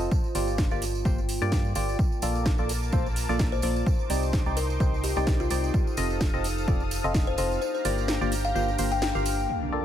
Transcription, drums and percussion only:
0.11 kick loud
0.11 tambourine medium
0.24 tambourine soft
0.35 open hi-hat loud
0.35 tambourine medium
0.47 tambourine soft
0.58 kick loud
0.58 snare loud
0.58 tambourine soft
0.71 tambourine soft
0.82 open hi-hat loud
0.82 tambourine medium
0.95 tambourine soft
1.05 kick loud
1.05 tambourine medium
1.18 tambourine soft
1.29 open hi-hat loud
1.29 tambourine medium
1.42 tambourine soft
1.52 kick loud
1.52 snare loud
1.52 tambourine medium
1.65 tambourine soft
1.75 open hi-hat loud
1.75 tambourine loud
1.89 tambourine soft
1.99 kick loud
1.99 tambourine soft
2.12 tambourine soft
2.22 open hi-hat loud
2.22 tambourine medium
2.35 tambourine soft
2.46 kick loud
2.46 snare loud
2.46 tambourine soft
2.58 tambourine soft
2.69 open hi-hat loud
2.69 tambourine medium
2.83 tambourine soft
2.92 kick loud
2.92 tambourine medium
3.06 tambourine soft
3.16 open hi-hat loud
3.16 tambourine medium
3.29 tambourine soft
3.39 kick loud
3.39 snare loud
3.39 tambourine medium
3.53 tambourine soft
3.62 open hi-hat loud
3.62 tambourine medium
3.76 tambourine soft
3.86 kick loud
3.86 tambourine medium
3.99 tambourine soft
4.10 open hi-hat loud
4.10 tambourine medium
4.23 tambourine soft
4.33 kick loud
4.33 snare loud
4.33 tambourine medium
4.46 tambourine soft
4.57 open hi-hat loud
4.57 tambourine medium
4.70 tambourine soft
4.80 kick loud
4.80 tambourine medium
4.94 tambourine soft
5.04 open hi-hat medium
5.04 tambourine medium
5.17 tambourine soft
5.27 kick loud
5.27 snare loud
5.27 tambourine medium
5.40 tambourine soft
5.50 open hi-hat loud
5.50 tambourine medium
5.64 tambourine soft
5.74 kick loud
5.74 tambourine soft
5.87 tambourine soft
5.97 open hi-hat loud
5.97 tambourine medium
6.10 tambourine soft
6.21 kick loud
6.21 snare loud
6.21 tambourine medium
6.34 tambourine soft
6.44 open hi-hat loud
6.44 tambourine medium
6.58 tambourine soft
6.68 kick loud
6.68 tambourine medium
6.80 tambourine soft
6.91 open hi-hat medium
6.91 tambourine medium
7.04 tambourine soft
7.14 kick loud
7.14 snare loud
7.14 tambourine soft
7.27 tambourine soft
7.38 open hi-hat loud
7.38 tambourine medium
7.52 tambourine soft
7.62 tambourine soft
7.74 tambourine soft
7.85 open hi-hat loud
7.85 tambourine medium
7.98 tambourine soft
8.08 snare loud
8.08 tambourine medium
8.22 tambourine soft
8.32 open hi-hat loud
8.32 tambourine medium
8.44 tambourine soft
8.56 tambourine medium
8.68 tambourine soft
8.78 open hi-hat loud
8.78 tambourine medium
8.91 tambourine soft
9.02 snare loud
9.02 tambourine soft
9.15 tambourine soft
9.26 open hi-hat loud
9.26 tambourine medium
9.39 tambourine soft

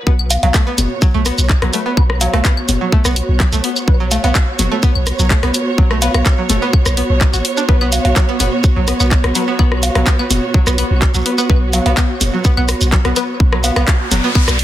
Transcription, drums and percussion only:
0.07 kick loud
0.19 claves medium
0.30 open hi-hat medium
0.30 cowbell medium
0.30 shaker medium
0.43 open hi-hat soft
0.43 cowbell medium
0.54 kick loud
0.54 clap loud
0.54 shaker soft
0.78 open hi-hat loud
0.78 high conga medium
0.78 claves medium
0.78 shaker soft
1.02 kick loud
1.02 shaker soft
1.26 cross-stick medium
1.26 open hi-hat medium
1.26 shaker medium
1.38 claves medium
1.38 shaker soft
1.50 kick loud
1.50 clap medium
1.62 cross-stick medium
1.62 open hi-hat soft
1.62 high conga medium
1.73 open hi-hat medium
1.73 shaker soft
1.97 kick loud
1.97 claves medium
2.10 cross-stick medium
2.21 open hi-hat loud
2.21 cowbell medium
2.21 shaker soft
2.34 cross-stick medium
2.34 open hi-hat soft
2.34 cowbell medium
2.45 kick loud
2.45 clap loud
2.45 shaker soft
2.57 claves medium
2.69 open hi-hat loud
2.69 high conga medium
2.69 shaker soft
2.92 kick loud
3.05 cross-stick medium
3.05 shaker soft
3.16 open hi-hat loud
3.16 claves medium
3.40 kick loud
3.40 clap loud
3.53 open hi-hat soft
3.53 shaker soft
3.64 open hi-hat loud
3.76 claves medium
3.76 shaker soft
3.88 kick loud
4.11 open hi-hat loud
4.11 cowbell medium
4.11 shaker soft
4.24 open hi-hat soft
4.24 cowbell medium
4.35 kick loud
4.35 clap loud
4.35 claves medium
4.35 shaker soft
4.59 open hi-hat loud
4.59 high conga medium
4.59 shaker soft
4.83 kick loud
4.83 shaker soft
4.95 claves medium
5.07 cross-stick medium
5.07 open hi-hat loud
5.07 shaker soft
5.19 shaker soft
5.31 kick loud
5.31 clap loud
5.43 cross-stick medium
5.43 open hi-hat soft
5.43 high conga medium
5.54 open hi-hat loud
5.54 claves medium
5.54 shaker soft
5.78 kick loud
5.91 cross-stick medium
6.02 open hi-hat loud
6.02 cowbell medium
6.02 shaker soft
6.14 cross-stick medium
6.14 open hi-hat soft
6.14 cowbell medium
6.14 claves medium
6.26 kick loud
6.26 clap medium
6.26 shaker soft
6.50 open hi-hat loud
6.50 high conga medium
6.50 shaker soft
6.73 kick loud
6.73 claves medium
6.86 cross-stick medium
6.86 shaker soft
6.97 open hi-hat loud
7.21 kick loud
7.21 clap medium
7.33 open hi-hat soft
7.33 claves medium
7.33 shaker soft
7.45 open hi-hat loud
7.57 shaker soft
7.69 kick loud
7.81 claves medium
7.92 open hi-hat medium
7.92 cowbell medium
7.92 shaker soft
8.05 open hi-hat soft
8.05 cowbell medium
8.16 kick loud
8.16 clap medium
8.16 shaker soft
8.40 open hi-hat medium
8.40 high conga medium
8.40 claves medium
8.40 shaker soft
8.64 kick loud
8.64 shaker soft
8.88 cross-stick medium
8.88 open hi-hat medium
8.88 shaker soft
9.00 claves medium
9.00 shaker soft
9.11 kick loud
9.11 clap medium
9.24 cross-stick medium
9.24 open hi-hat soft
9.24 high conga medium
9.35 open hi-hat medium
9.35 shaker soft
9.59 kick loud
9.59 claves medium
9.72 cross-stick medium
9.83 open hi-hat medium
9.83 cowbell medium
9.83 shaker soft
9.95 cross-stick medium
9.95 open hi-hat soft
9.95 cowbell medium
10.07 kick loud
10.07 clap medium
10.07 shaker soft
10.19 claves medium
10.31 open hi-hat medium
10.31 high conga medium
10.31 shaker soft
10.54 kick loud
10.67 cross-stick medium
10.67 shaker soft
10.78 open hi-hat medium
10.78 claves medium
11.02 kick loud
11.02 clap medium
11.14 open hi-hat soft
11.14 shaker soft
11.26 open hi-hat medium
11.38 claves medium
11.38 shaker soft
11.50 kick loud
11.73 open hi-hat medium
11.73 cowbell medium
11.73 shaker medium
11.86 open hi-hat soft
11.86 cowbell medium
11.97 kick loud
11.97 clap medium
11.97 claves medium
11.97 shaker soft
12.21 open hi-hat medium
12.21 high conga medium
12.21 shaker soft
12.45 kick loud
12.45 shaker soft
12.57 claves medium
12.69 cross-stick medium
12.69 open hi-hat medium
12.69 shaker medium
12.81 shaker soft
12.92 kick loud
12.92 clap medium
13.05 cross-stick medium
13.05 open hi-hat soft
13.05 high conga medium
13.16 open hi-hat medium
13.16 claves medium
13.16 shaker soft
13.40 kick loud
13.53 cross-stick medium
13.64 open hi-hat medium
13.64 cowbell medium
13.64 shaker medium
13.76 cross-stick medium
13.76 open hi-hat soft
13.76 cowbell medium
13.76 claves medium
13.88 kick loud
13.88 clap loud
13.88 shaker soft
14.11 open hi-hat medium
14.11 high conga medium
14.11 shaker soft
14.35 kick loud
14.35 claves medium
14.48 cross-stick medium
14.48 shaker soft
14.59 open hi-hat medium

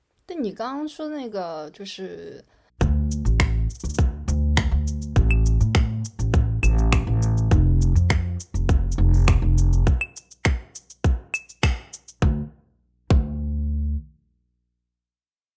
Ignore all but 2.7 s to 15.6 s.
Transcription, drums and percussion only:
2.81 kick medium
2.81 cabasa soft
3.11 cabasa medium
3.26 cabasa soft
3.40 finger snap medium
3.40 kick medium
3.40 cabasa soft
3.70 cabasa soft
3.75 cabasa soft
3.80 cabasa soft
3.85 cabasa soft
3.89 cabasa medium
3.94 cabasa medium
3.99 kick loud
3.99 cabasa soft
4.29 cabasa medium
4.57 finger snap medium
4.57 kick medium
4.57 cabasa soft
4.88 cabasa medium
5.02 cabasa soft
5.16 kick medium
5.16 cabasa soft
5.31 claves medium
5.46 cabasa medium
5.61 cabasa soft
5.75 finger snap medium
5.75 kick loud
5.75 cabasa soft
6.05 cabasa medium
6.20 cabasa soft
6.34 kick loud
6.34 cabasa soft
6.63 cabasa medium
6.63 claves medium
6.79 cabasa soft
6.92 finger snap medium
6.92 kick medium
6.92 cabasa soft
6.92 claves medium
7.22 cabasa medium
7.38 cabasa soft
7.51 kick loud
7.51 cabasa soft
7.82 cabasa medium
7.96 cabasa soft
8.10 finger snap medium
8.10 kick loud
8.10 cabasa soft
8.40 cabasa medium
8.55 cabasa soft
8.69 kick loud
8.69 cabasa soft
8.92 cabasa medium
9.14 cabasa soft
9.16 cabasa soft
9.19 cabasa soft
9.21 cabasa soft
9.24 cabasa soft
9.26 finger snap medium
9.26 kick loud
9.26 cabasa soft
9.29 cabasa soft
9.58 cabasa medium
9.73 cabasa soft
9.87 kick medium
9.87 cabasa soft
10.01 claves medium
10.17 cabasa medium
10.31 cabasa soft
10.45 finger snap medium
10.45 kick loud
10.45 cabasa soft
10.75 cabasa medium
10.90 cabasa soft
11.04 kick loud
11.04 cabasa soft
11.34 cabasa medium
11.34 claves medium
11.49 cabasa soft
11.63 finger snap medium
11.63 kick loud
11.63 cabasa soft
11.63 claves medium
11.94 cabasa medium
12.08 cabasa soft
12.22 kick loud
13.10 kick loud

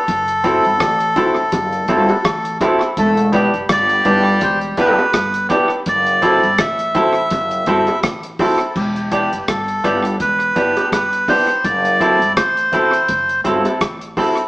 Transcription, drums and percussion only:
0.08 kick loud
0.08 closed hi-hat medium
0.28 closed hi-hat medium
0.44 kick medium
0.44 closed hi-hat medium
0.65 closed hi-hat soft
0.80 kick loud
0.80 cross-stick loud
0.80 closed hi-hat medium
1.00 closed hi-hat soft
1.16 kick medium
1.16 closed hi-hat medium
1.16 low bongo medium
1.36 closed hi-hat soft
1.52 kick loud
1.52 closed hi-hat loud
1.52 high bongo medium
1.72 closed hi-hat soft
1.88 kick loud
1.88 closed hi-hat medium
1.88 high bongo medium
2.09 closed hi-hat soft
2.09 high bongo medium
2.25 kick loud
2.25 cross-stick loud
2.25 closed hi-hat medium
2.45 closed hi-hat medium
2.61 kick loud
2.61 closed hi-hat medium
2.61 high bongo medium
2.61 low bongo medium
2.81 cross-stick medium
2.81 closed hi-hat soft
2.97 kick loud
2.97 closed hi-hat medium
3.17 closed hi-hat medium
3.33 kick medium
3.33 closed hi-hat medium
3.54 closed hi-hat soft
3.69 kick loud
3.69 cross-stick loud
3.69 closed hi-hat loud
3.89 closed hi-hat medium
4.05 kick medium
4.05 closed hi-hat medium
4.05 low bongo medium
4.41 kick loud
4.41 closed hi-hat medium
4.41 high bongo medium
4.61 closed hi-hat soft
4.77 kick medium
4.77 closed hi-hat medium
4.77 high bongo medium
4.99 high bongo medium
5.13 kick loud
5.13 cross-stick loud
5.13 closed hi-hat medium
5.34 closed hi-hat medium
5.50 kick loud
5.50 closed hi-hat medium
5.50 high bongo medium
5.50 low bongo medium
5.70 closed hi-hat soft
5.86 kick loud
5.86 closed hi-hat medium
6.07 closed hi-hat medium
6.22 kick medium
6.22 closed hi-hat medium
6.43 closed hi-hat soft
6.58 kick loud
6.58 cross-stick loud
6.58 closed hi-hat loud
6.79 closed hi-hat medium
6.95 kick medium
6.95 closed hi-hat medium
6.95 low bongo medium
7.15 closed hi-hat soft
7.30 kick loud
7.30 closed hi-hat loud
7.30 high bongo medium
7.51 closed hi-hat soft
7.66 kick medium
7.66 closed hi-hat medium
7.66 high bongo medium
7.87 closed hi-hat soft
7.87 high bongo medium
8.03 kick loud
8.03 cross-stick loud
8.03 closed hi-hat medium
8.23 closed hi-hat medium
8.39 kick loud
8.39 open hi-hat medium
8.39 high bongo medium
8.39 low bongo medium
8.60 closed hi-hat soft
8.76 kick loud
8.76 crash medium
8.96 closed hi-hat soft
9.12 kick medium
9.12 closed hi-hat medium
9.33 closed hi-hat medium
9.48 kick loud
9.48 cross-stick loud
9.48 closed hi-hat medium
9.68 closed hi-hat medium
9.84 kick medium
9.84 cross-stick medium
9.84 closed hi-hat medium
10.05 closed hi-hat medium
10.20 kick loud
10.20 closed hi-hat medium
10.40 closed hi-hat soft
10.56 kick medium
10.56 closed hi-hat medium
10.56 high bongo medium
10.77 closed hi-hat medium
10.77 high bongo medium
10.92 kick loud
10.92 cross-stick loud
10.92 closed hi-hat medium
11.13 closed hi-hat medium
11.28 kick medium
11.28 open hi-hat medium
11.28 high bongo medium
11.28 low bongo medium
11.49 closed hi-hat soft
11.64 kick loud
11.64 closed hi-hat medium
11.85 closed hi-hat medium
12.01 kick medium
12.01 closed hi-hat medium
12.22 closed hi-hat medium
12.37 kick loud
12.37 cross-stick loud
12.37 closed hi-hat loud
12.57 closed hi-hat soft
12.73 kick medium
12.73 closed hi-hat medium
12.93 closed hi-hat medium
13.08 kick loud
13.08 closed hi-hat medium
13.29 closed hi-hat soft
13.45 kick medium
13.45 closed hi-hat medium
13.45 high bongo medium
13.65 closed hi-hat medium
13.65 high bongo medium
13.81 kick loud
13.81 cross-stick loud
13.81 closed hi-hat medium
14.01 closed hi-hat soft
14.17 kick loud
14.17 open hi-hat medium
14.17 high bongo medium
14.17 low bongo medium
14.37 closed hi-hat medium

